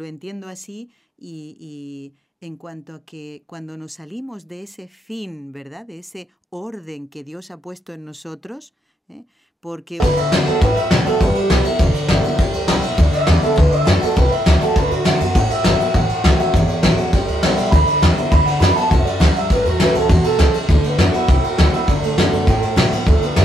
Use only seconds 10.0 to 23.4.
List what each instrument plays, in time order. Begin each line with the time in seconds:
10.02 upright bass D2, steel-string acoustic guitar D3, clean electric guitar B4, kick, ride
10.17 upright bass A2, clean electric guitar E5, ride
10.32 upright bass F#2, steel-string acoustic guitar D3 A3 B3 F#4, clean electric guitar D5, snare, ride
10.46 upright bass F#2, steel-string acoustic guitar B3 F#4, clean electric guitar A4, ride
10.61 upright bass A2, steel-string acoustic guitar A2, clean electric guitar B4, kick, ride
10.76 clean electric guitar E5, muted upright bass stroke, ride
10.91 upright bass B2, steel-string acoustic guitar D3 A3 B3 F#4, clean electric guitar D5, snare, ride
11.05 steel-string acoustic guitar B3 F#4, clean electric guitar A4, muted upright bass stroke, ride
11.21 upright bass G1, steel-string acoustic guitar G3, clean electric guitar B4, kick, ride
11.35 clean electric guitar G4, muted upright bass stroke, ride
11.50 upright bass B1, steel-string acoustic guitar G3 B3 E4, snare, ride
11.64 steel-string acoustic guitar B3 E4, muted upright bass stroke, ride
11.79 upright bass E1, steel-string acoustic guitar D3, kick, ride
11.94 muted upright bass stroke, ride
12.08 upright bass G1, steel-string acoustic guitar G3 B3, snare, ride
12.13 steel-string acoustic guitar E4
12.24 steel-string acoustic guitar B3 E4, ride
12.38 upright bass G1, steel-string acoustic guitar G3, kick, ride
12.53 upright bass D2, ride
12.68 upright bass B1, steel-string acoustic guitar G3 B3 E4, snare, ride
12.83 upright bass B1, steel-string acoustic guitar B3 E4, ride
12.98 upright bass D2, steel-string acoustic guitar D3, kick, ride
13.13 clean electric guitar E5, muted upright bass stroke, ride
13.27 upright bass E2, steel-string acoustic guitar G3 B3 E4, clean electric guitar D5, snare, ride
13.42 steel-string acoustic guitar B3 E4, clean electric guitar A4, muted upright bass stroke, ride
13.56 upright bass D2, steel-string acoustic guitar D3, clean electric guitar B4, kick, ride
13.71 clean electric guitar E5, muted upright bass stroke, ride
13.85 upright bass F#2, steel-string acoustic guitar D3 A3 B3 F#4, clean electric guitar D5, snare, ride
14.01 steel-string acoustic guitar B3 F#4, clean electric guitar A4, muted upright bass stroke, ride
14.16 upright bass C2, steel-string acoustic guitar A2, clean electric guitar B4, kick, ride
14.31 clean electric guitar E5, ride
14.46 upright bass D2, steel-string acoustic guitar D3 A3 B3 F#4, clean electric guitar D5, snare, ride
14.61 steel-string acoustic guitar B3 F#4, clean electric guitar A4, ride
14.76 upright bass D2, steel-string acoustic guitar D3, clean electric guitar B4, kick, ride
14.91 upright bass A2, clean electric guitar F#4, ride
15.04 upright bass F#2, steel-string acoustic guitar D3 A3 B3 F#4, snare, ride
15.20 upright bass F#2, steel-string acoustic guitar B3 F#4, ride
15.35 steel-string acoustic guitar A2, upright bass A2, clean electric guitar F#5, kick, ride
15.49 clean electric guitar E5, muted upright bass stroke, ride
15.64 upright bass G1, steel-string acoustic guitar D3 A3 B3 F#4, snare, ride
15.80 steel-string acoustic guitar B3 F#4, ride
15.94 upright bass A1, steel-string acoustic guitar A2, clean electric guitar F#5, kick, ride
16.09 muted upright bass stroke, ride
16.24 upright bass C#2, steel-string acoustic guitar E3 A3 C#4 F#4, snare, ride
16.39 steel-string acoustic guitar C#4 F#4, clean electric guitar E5, ride
16.53 upright bass G1, steel-string acoustic guitar E2, clean electric guitar C#5, kick, ride
16.69 ride
16.83 upright bass A1, steel-string acoustic guitar E3 A3 C#4 F#4, snare, ride
16.98 steel-string acoustic guitar C#4 F#4, muted upright bass stroke, ride
17.13 upright bass G1, steel-string acoustic guitar G3, kick, ride
17.28 upright bass D2, ride
17.43 upright bass B1, steel-string acoustic guitar G3 B3 E4, snare, ride
17.57 upright bass B1, ride
17.71 upright bass D2, steel-string acoustic guitar D3, clean electric guitar B5, kick, ride
17.87 muted upright bass stroke, ride
18.02 upright bass E2, steel-string acoustic guitar G3 B3 E4, snare, ride
18.16 steel-string acoustic guitar B3 E4, muted upright bass stroke, ride
18.32 upright bass D2, steel-string acoustic guitar D3, clean electric guitar B5, kick, ride
18.46 clean electric guitar F#5, ride
18.60 upright bass F#2, steel-string acoustic guitar D3 A3 B3 F#4, clean electric guitar B5, snare, ride
18.76 steel-string acoustic guitar B3 F#4, clean electric guitar A5, muted upright bass stroke, ride
18.90 upright bass C2, steel-string acoustic guitar F#2, clean electric guitar F#5, kick, ride
19.05 clean electric guitar D5, muted upright bass stroke, ride
19.20 upright bass D2, steel-string acoustic guitar G2, clean electric guitar F#5, snare, ride
19.35 clean electric guitar E5, muted upright bass stroke, ride
19.50 upright bass A1, steel-string acoustic guitar A2, clean electric guitar B4, kick, ride
19.65 upright bass E2, clean electric guitar F#4, ride
19.80 upright bass C#2, steel-string acoustic guitar E3 A3 C#4 F#4, clean electric guitar B4, snare, ride
19.95 upright bass C#2, steel-string acoustic guitar C#4 F#4, clean electric guitar A4, ride
20.09 upright bass E2, steel-string acoustic guitar B2, clean electric guitar F#4, kick, ride
20.24 clean electric guitar A4, muted upright bass stroke, ride
20.39 upright bass C#2, steel-string acoustic guitar C#3, snare, ride
20.53 muted upright bass stroke, ride
20.69 upright bass D2, steel-string acoustic guitar D3, clean electric guitar A3, kick, ride
20.83 clean electric guitar B3, muted upright bass stroke, ride
20.98 upright bass F#2, steel-string acoustic guitar D3 A3 B3 F#4, clean electric guitar D4, snare, ride
21.14 steel-string acoustic guitar B3 F#4, clean electric guitar E4, muted upright bass stroke, ride
21.28 upright bass C2, steel-string acoustic guitar A2, kick, ride
21.44 clean electric guitar F#4, ride
21.58 upright bass D2, steel-string acoustic guitar D3 A3 B3 F#4, clean electric guitar E4, snare, ride
21.73 steel-string acoustic guitar B3 F#4, clean electric guitar E4, muted upright bass stroke, ride
21.88 upright bass D2, steel-string acoustic guitar D3, clean electric guitar D4, kick, ride
22.02 upright bass A2, clean electric guitar A3, ride
22.17 upright bass F#2, steel-string acoustic guitar D3 A3 B3 F#4, snare, ride
22.32 upright bass F#2, ride
22.47 upright bass A2, steel-string acoustic guitar A2, kick, ride
22.62 muted upright bass stroke, ride
22.76 upright bass B2, steel-string acoustic guitar D3 A3 B3 F#4, snare, ride
22.91 steel-string acoustic guitar B3 F#4, muted upright bass stroke, ride
23.07 upright bass D2, steel-string acoustic guitar D3, clean electric guitar A3, kick, ride
23.22 clean electric guitar B3, muted upright bass stroke, ride
23.36 upright bass F#2, steel-string acoustic guitar D3 A3 B3 F#4, clean electric guitar D4, snare, ride